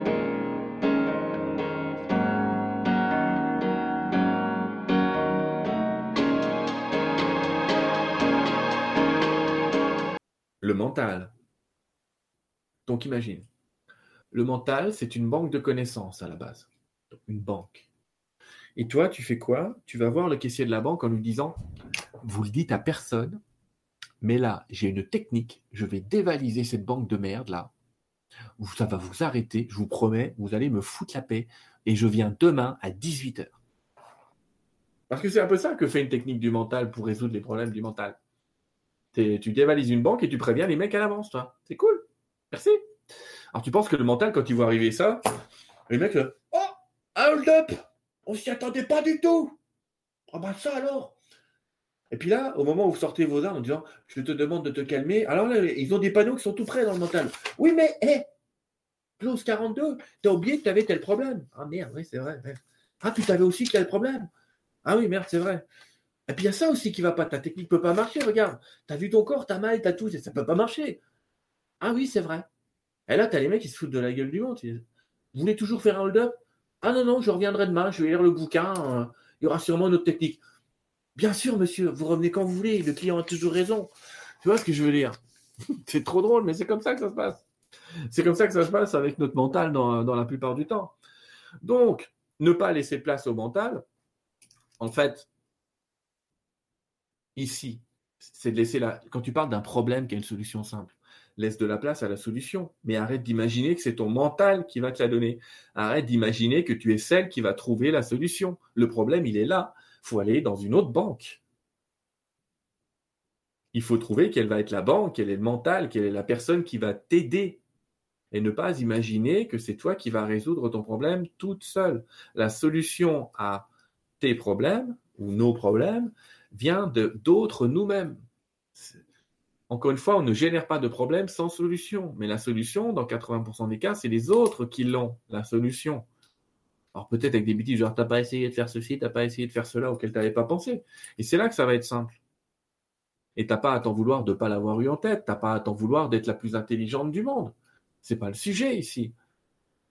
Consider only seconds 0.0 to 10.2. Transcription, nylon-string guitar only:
\new Staff \with { instrumentName = "Nylon-string guitar" } { \clef bass \time 4/4 \key bes \minor \tempo 4 = 118 << { <ees aes des'>4 r8 <ees aes des'>4. <ees aes des'>8 r8 | <ges bes des'>4. <ges bes des'>4. <ges bes des'>4 | <ges bes des'>4 r8 <ges bes des'>4. <a ees' ges'>8 r8 | <ees aes des'>4 r8 <ees aes des'>4. <ees aes des'>4 |
<ees aes des'>4 r8 <ees aes des'>4. <ees aes des'>8 r8 | } \\ { bes,2 f,2 | aes,2 ees2 | aes,2 ees4 r4 | bes,2 f,2 |
bes,2 f,2 | } >> }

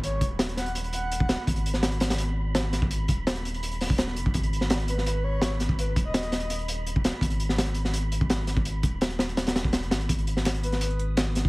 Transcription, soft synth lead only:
\new Staff \with { instrumentName = "Soft synth lead" } { \time 4/4 \key gis \minor \tempo 4 = 167 cis''8 r4 fis''16 fis''16 r8 fis''4. | r1 | r1 | r4. b'8 b'8 cis''8. r8. |
b'16 b'16 r16 dis''4. r4. r16 | r1 | r1 | r4. b'8 b'8 r4. | }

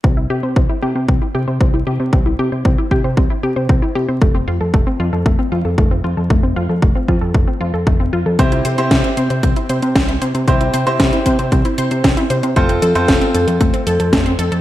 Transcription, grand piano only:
\new Staff \with { instrumentName = "Grand piano" } { \time 4/4 \key c \major \tempo 4 = 115 r1 | r1 | r1 | r1 |
<c' e' g' c''>8. <c' e' g' c''>2.~ <c' e' g' c''>16 | <c' e' g' c''>8. <c' e' g' c''>2.~ <c' e' g' c''>16 | <c' f' a' c''>8. <c' f' a' c''>2.~ <c' f' a' c''>16 | }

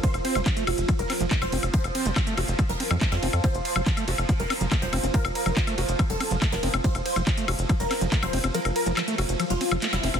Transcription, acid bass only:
\new Staff \with { instrumentName = "Acid bass" } { \clef bass \time 4/4 \key f \major \tempo 4 = 141 f16 r16 c'16 f16 f16 a16 ges'16 r16 f16 ges16 c'16 f16 a16 ges16 c'16 r16 | f16 r16 c'16 f16 f16 a16 ges'16 r16 f16 ges16 c'16 f16 a16 ges16 c'16 r16 | f16 r8 f16 f16 a16 ges'16 r16 f16 ges16 c'16 f16 a16 ges16 c'16 c'16 | f16 r8 f16 f16 a16 ges'16 r16 f16 ges16 c'16 f16 a16 ges16 c'16 c'16 |
f16 r8 f16 f16 a16 ges'16 r16 f16 ges16 c'16 f16 a16 ges16 c'16 c'16 | f16 r8 f16 f16 a16 ges'16 r16 f16 ges16 c'16 f16 a16 ges16 c'16 c'16 | }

